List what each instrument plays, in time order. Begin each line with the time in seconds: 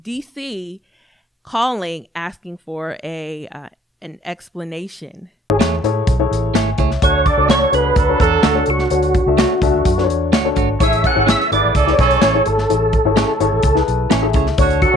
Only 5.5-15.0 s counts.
5.50 upright piano E4 G#4 A4 C#5
5.59 fingered electric bass E2, clean electric guitar A3 E4 G#4 C#5, snare, closed hi-hat
5.84 fingered electric bass A2, upright piano E4 G#4 A4 C#5, closed hi-hat
6.07 fingered electric bass B1, kick, closed hi-hat
6.19 upright piano E4 G#4 A4 C#5
6.31 fingered electric bass A1, closed hi-hat
6.54 fingered electric bass G#1, clean electric guitar A3 E4 G#4 C#5, upright piano E5 G#5, snare, closed hi-hat
6.78 fingered electric bass C#2, clean electric guitar A3 E4 G#4 C#5, upright piano C#5 E5, kick, closed hi-hat
6.91 snare
7.02 fingered electric bass D2, horn section A3 F#4 C#5, upright piano D4 F#4 A4 C#5, tonewheel organ C#5, kick, closed hi-hat
7.26 horn section F#3 D4 A4, tonewheel organ D5, kick, closed hi-hat
7.37 fingered electric bass C#2, upright piano D4 F#4 A4 C#5
7.49 clean electric guitar A3 D4 F#4 C#5, tonewheel organ C#5, snare, closed hi-hat
7.72 fingered electric bass C#2, horn section B3 G#4 B4, upright piano D4 F#4 A4 C#5, tonewheel organ B4, closed hi-hat
7.96 fingered electric bass D2, horn section F#3 D4 A4, kick, closed hi-hat
8.09 upright piano D4 F#4 A4 C#5
8.20 fingered electric bass E2, horn section F#3 D4 A4, tonewheel organ A4, kick, closed hi-hat
8.43 fingered electric bass D2, clean electric guitar A3 D4 F#4 C#5, snare, closed hi-hat
8.55 upright piano D4 F#4 A4 C#5
8.66 fingered electric bass C#2, closed hi-hat
8.70 tonewheel organ F#4
8.79 snare
8.90 fingered electric bass D2, upright piano D4 F#4 A4 C#5, closed hi-hat
9.03 closed hi-hat
9.14 kick, closed hi-hat
9.27 fingered electric bass C#2, upright piano D4 F#4 A4 E5
9.37 clean electric guitar A3 D4 F#4 C#5, snare, closed hi-hat
9.62 fingered electric bass C#2, upright piano D4 F#4 A4 E5, kick, closed hi-hat
9.74 fingered electric bass D2
9.85 fingered electric bass F#2, kick, closed hi-hat
9.97 upright piano D4 F#4 A4 B4, snare
10.04 upright piano C#5
10.10 fingered electric bass E2, closed hi-hat
10.32 fingered electric bass D2, clean electric guitar A3 D4 F#4 C#5, snare, closed hi-hat
10.44 upright piano D4 F#4 A4 C#5
10.56 fingered electric bass G#1, clean electric guitar A3 D4 F#4 C#5, kick, closed hi-hat
10.80 fingered electric bass A1, horn section A3 G#4 C#5, upright piano E4 G#4 A4 C#5, tonewheel organ E5, kick, closed hi-hat
10.93 closed hi-hat
11.04 horn section E3 C#4 A4, tonewheel organ F#5, kick, closed hi-hat
11.15 fingered electric bass G#1, upright piano E4 G#4 A4 C#5
11.27 clean electric guitar C#4 E4 G#4 C#5, tonewheel organ E5, snare, closed hi-hat
11.40 snare
11.51 fingered electric bass G#1, horn section B3 G#4 B4, upright piano E4 G#4 A4 E5, tonewheel organ D5, closed hi-hat
11.64 fingered electric bass A1
11.75 fingered electric bass C#2, horn section E3 C#4 A4, kick, closed hi-hat
11.87 upright piano E4 G#4 A4 B4, snare
11.93 upright piano C#5
11.99 fingered electric bass B1, horn section E3 C#4 A4, tonewheel organ C#5, kick, closed hi-hat
12.11 closed hi-hat
12.21 fingered electric bass A1, clean electric guitar C#4 E4 G#4 C#5, snare, closed hi-hat
12.35 upright piano E4 G#4 A4 C#5
12.46 fingered electric bass G#1, tonewheel organ A4, closed hi-hat
12.58 snare
12.69 fingered electric bass A1, upright piano E4 G#4 A4 C#5, closed hi-hat
12.93 kick, closed hi-hat
13.05 fingered electric bass G#1, upright piano E4 G#4 A4 C#5
13.16 clean electric guitar C#4 E4 G#4 C#5, snare, closed hi-hat
13.40 fingered electric bass G#1, upright piano E4 G#4 A4 C#5 C#6, closed hi-hat
13.52 fingered electric bass A1
13.63 fingered electric bass C#2, upright piano A5, kick, closed hi-hat
13.75 upright piano E4 G#4 A4 B4, snare
13.87 fingered electric bass B1, upright piano A5, closed hi-hat
14.10 fingered electric bass A1, clean electric guitar C#4 E4 G#4 C#5, upright piano G#5, snare, closed hi-hat
14.22 upright piano E4 G#4 A4 E5
14.33 fingered electric bass C#2, clean electric guitar C#4 E4 G#4 C#5, upright piano E5, kick, closed hi-hat
14.46 snare
14.58 fingered electric bass D2, horn section A3 F#4 C#5, upright piano D4 F#4 A4 C#5, kick, closed hi-hat
14.70 closed hi-hat
14.81 horn section F#3 D4 A4, tonewheel organ F#4, kick, closed hi-hat